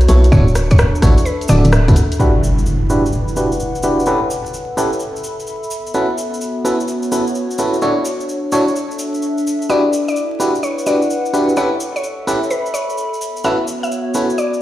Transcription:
Already playing: B3 F#4 C#5
0.01 closed hi-hat, cabasa
0.08 B1 B3 E4 F#4 A4 C#5, open hi-hat, cabasa
0.24 closed hi-hat, cabasa
0.32 D1 D4 E4 F#4 A4 C#5, kick, cabasa
0.48 cabasa
0.52 A4, cross-stick, open hi-hat, cabasa
0.70 C#5, kick, closed hi-hat, cabasa
0.78 cross-stick, cabasa
0.95 cabasa
1.02 A1 D4 E4 F#4 A4 C#5, kick, cross-stick, open hi-hat, cabasa
1.18 E5, open hi-hat, cabasa
1.25 B4, cabasa
1.41 closed hi-hat, cabasa
1.48 D1 D4 E4 F#4 A4 D5, cross-stick, open hi-hat, cabasa
1.65 D1, closed hi-hat, cabasa
1.72 cross-stick, cabasa
1.88 F#1 D4 E4 F#4 A4 B4, kick, closed hi-hat, cabasa
1.96 open hi-hat, cabasa
2.12 closed hi-hat, cabasa
2.19 D4 E4 F#4 G4 B4, impact, cabasa
2.44 cabasa
2.58 cabasa
2.66 cabasa
2.72 B4
2.90 D4 E4 F#4 G4 B4, cabasa
3.06 F#5, cabasa
3.12 cabasa
3.28 cabasa
3.36 D4 E4 F#4 G4 B4, cabasa
3.52 cabasa
3.60 cabasa
3.75 cabasa
3.83 D4 E4 F#4 G4 B4, cabasa
4.00 cabasa
4.06 C#4 E4 G4 A4 B4, cabasa
4.30 cabasa
4.46 cabasa
4.54 cabasa
4.59 E5
4.74 C#4 E4 G4 A4 B4 B5, cabasa
4.93 cabasa
5.00 cabasa
5.16 cabasa
5.24 cabasa
5.40 cabasa
5.47 cabasa
5.63 cabasa
5.71 B3, cabasa
5.86 cabasa
5.94 C#4 E4 F#4 A4 B4, cabasa
6.11 F#4
6.18 cabasa
6.34 cabasa
6.41 cabasa
6.65 C#4 E4 F#4 A4 B4 C#5, cabasa
6.80 cabasa
6.88 cabasa
7.03 cabasa
7.12 C#4 E4 F#4 A4 B4, cabasa
7.27 cabasa
7.35 cabasa
7.51 cabasa
7.58 C#4 E4 F#4 A4 B4, cabasa
7.74 cabasa
7.82 D4 E4 F#4 A4 C#5, cabasa
8.05 cabasa
8.11 A4
8.20 cabasa
8.29 cabasa
8.52 D4 E4 F#4 A4 C#5, cabasa
8.68 E5, cabasa
8.76 cabasa
8.91 cabasa
8.99 cabasa
9.14 cabasa
9.22 cabasa
9.38 cabasa
9.47 cabasa
9.62 cabasa
9.69 D4 E4 F#4 G4 B4 D5, cabasa
9.93 cabasa
10.08 D5, cabasa
10.16 cabasa
10.40 D4 E4 F#4 G4 B4, cabasa
10.48 B4
10.55 F#5, cabasa
10.63 C#5, cabasa
10.78 cabasa
10.86 D4 E4 F#4 G4 B4 D5, cabasa
11.02 cabasa
11.10 cabasa
11.26 cabasa
11.33 D4 E4 F#4 G4 B4, cabasa
11.49 cabasa
11.56 C#4 E4 G4 A4 B4 C#5, cabasa
11.80 E5, cabasa
11.96 C#5, cabasa
12.04 cabasa
12.14 B5
12.27 C#4 E4 G4 A4 B4, cabasa
12.43 cabasa
12.50 B4, cabasa
12.66 cabasa
12.74 C#5, cabasa
12.90 cabasa
12.97 cabasa
13.14 cabasa
13.21 B3, cabasa
13.36 F#4, cabasa
13.44 C#4 E4 F#4 A4 B4 E5, cabasa
13.55 C#5
13.67 cabasa
13.83 E5, cabasa
13.92 cabasa
14.14 C#4 E4 F#4 A4 B4, cabasa
14.30 cabasa
14.38 D5, cabasa
14.54 cabasa

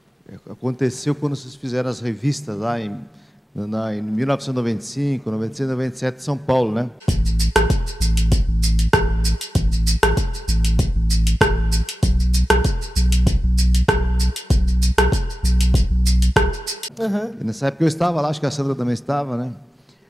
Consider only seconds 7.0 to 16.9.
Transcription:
7.08 A1, kick, closed hi-hat, shaker
7.26 shaker
7.40 shaker
7.56 A1, cross-stick, closed hi-hat, shaker
7.70 kick, closed hi-hat, shaker
7.87 shaker
8.00 A1, shaker
8.17 closed hi-hat, shaker
8.32 kick, closed hi-hat, shaker
8.48 A1
8.63 shaker
8.79 closed hi-hat, shaker
8.93 A1, kick, cross-stick, closed hi-hat, shaker
9.25 shaker
9.41 closed hi-hat, shaker
9.55 A1, kick, closed hi-hat, shaker
9.72 shaker
9.87 shaker
10.03 A1, cross-stick, closed hi-hat, shaker
10.17 kick, closed hi-hat, shaker
10.34 shaker
10.48 A1, shaker
10.65 closed hi-hat, shaker
10.79 kick, closed hi-hat, shaker
10.95 A1
11.10 shaker
11.27 closed hi-hat, shaker
11.41 A1, kick, cross-stick, closed hi-hat, shaker
11.72 shaker
11.89 closed hi-hat, shaker
12.03 B1, kick, closed hi-hat, shaker
12.20 shaker
12.34 shaker
12.50 B1, cross-stick, closed hi-hat, shaker
12.64 kick, closed hi-hat, shaker
12.82 shaker
12.96 B1, shaker
13.12 closed hi-hat, shaker
13.27 kick, closed hi-hat, shaker
13.43 B1
13.58 shaker
13.75 closed hi-hat, shaker
13.88 B1, kick, cross-stick, closed hi-hat, shaker
14.20 shaker
14.36 closed hi-hat, shaker
14.50 B1, kick, closed hi-hat, shaker
14.68 shaker
14.82 shaker
14.98 B1, cross-stick, closed hi-hat, shaker
15.12 kick, closed hi-hat, shaker
15.30 shaker
15.43 B1, shaker
15.61 closed hi-hat, shaker
15.74 kick, closed hi-hat, shaker
15.90 B1
16.06 shaker
16.22 closed hi-hat, shaker
16.36 B1, kick, cross-stick, closed hi-hat, shaker
16.53 shaker
16.67 shaker
16.83 closed hi-hat, shaker

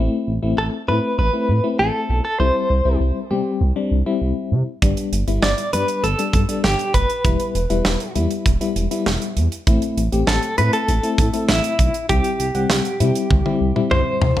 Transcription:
Already playing: A3 C4 E4
0.28 A1
0.43 A1 A3 C4 E4
0.58 A1 A4
0.88 A2 A3 C4 E4 B4
1.18 A1 B4
1.33 A3 C4 E4
1.49 A2
1.64 A3 C4 E4
1.79 A1 A4
2.09 B1
2.25 A4
2.40 C2 G3 C4 E4 C5
2.70 C2
2.85 C2 G3 C4 E4
3.00 C2
3.31 C3 G3 C4 G4
3.61 C2
3.76 G3 C4 D4
3.91 C2
4.06 G3 C4 E4
4.21 C2
4.52 C3
4.82 G1 G3 B3 D4, kick, closed hi-hat
4.97 closed hi-hat
5.12 G1, closed hi-hat
5.28 G1 G3 B3 E4, closed hi-hat
5.42 G1 D5, snare
5.58 closed hi-hat
5.73 G2 G3 B3 D4 B4, closed hi-hat
5.88 closed hi-hat
6.03 G1 A4, closed hi-hat
6.19 G3 B3 D4, closed hi-hat
6.33 G2, kick, closed hi-hat
6.49 G3 B3 D4, closed hi-hat
6.64 G1 G4, snare
6.79 closed hi-hat
6.94 F#1 B4, kick, closed hi-hat
7.10 closed hi-hat
7.25 E1 G3 B3 E4, kick, closed hi-hat
7.40 closed hi-hat
7.55 E1, closed hi-hat
7.70 E1 G3 B3 E4, closed hi-hat
7.85 E1, snare
8.00 closed hi-hat
8.15 E2 G3 B3 E4, closed hi-hat
8.31 closed hi-hat
8.46 E1, kick, closed hi-hat
8.61 G3 B3 E4, closed hi-hat
8.76 E1, closed hi-hat
8.91 G3 B3 E4, closed hi-hat
9.06 E1, snare
9.22 closed hi-hat
9.37 E2, closed hi-hat
9.52 closed hi-hat
9.67 A1 A3 C4 E4, kick, closed hi-hat
9.82 closed hi-hat
9.97 A1, closed hi-hat
10.12 A1 A3 C4 G4, closed hi-hat
10.27 A1 A4, snare
10.43 closed hi-hat
10.58 A2 A3 C4 E4 B4, closed hi-hat
10.73 A4, closed hi-hat
10.88 A1, closed hi-hat
11.03 A3 C4 E4, closed hi-hat
11.18 A2, kick, closed hi-hat
11.33 A3 C4 E4, closed hi-hat
11.49 A1 E4, snare
11.64 closed hi-hat
11.79 B1, kick, closed hi-hat
11.94 closed hi-hat
12.09 C2 G3 C4 E4 G4, kick, closed hi-hat
12.24 closed hi-hat
12.40 C2, closed hi-hat
12.55 C2 G3 C4 F#5, closed hi-hat
12.70 C2, snare
12.85 closed hi-hat
13.00 C3 G3 C4 E4, closed hi-hat
13.15 closed hi-hat
13.31 C2, kick, high tom
13.46 G3 C4 E4, high tom
13.61 C2
13.76 G3 C4 E4, mid tom
13.91 C2 C5, mid tom
14.21 C3, floor tom
14.37 floor tom

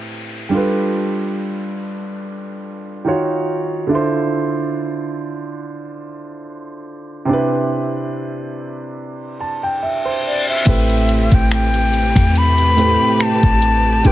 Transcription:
Already playing: A2 A3 C4 G4 B4, downlifter
0.49 G3 D4
0.53 F4 A4 B4
3.04 D#3 D#4 F4 F#4
3.08 C#5
3.87 D3 D4
3.91 E4 F4 C5
7.25 C3 C4 D4
7.31 E4 B4
8.98 reverse cymbal
9.40 A5
9.63 G5
9.82 E5
10.05 C5
10.27 D5
10.49 E5
10.65 A1 A2 C3 A3 C4 G4 B4, kick, closed hi-hat, crash, downlifter
10.90 closed hi-hat
11.09 closed hi-hat
11.32 A1 G5, kick, closed hi-hat
11.51 G5, finger snap, closed hi-hat
11.74 closed hi-hat
11.94 closed hi-hat
12.16 E2, finger snap, kick, closed hi-hat
12.36 B5, closed hi-hat
12.58 closed hi-hat
12.76 A2 A3 C4 G4 B4, closed hi-hat
13.20 A5, finger snap, closed hi-hat
13.43 A1, kick, closed hi-hat
13.62 closed hi-hat
14.03 G1 F3 G3 D4 F4 A4 B4 G5, closed hi-hat

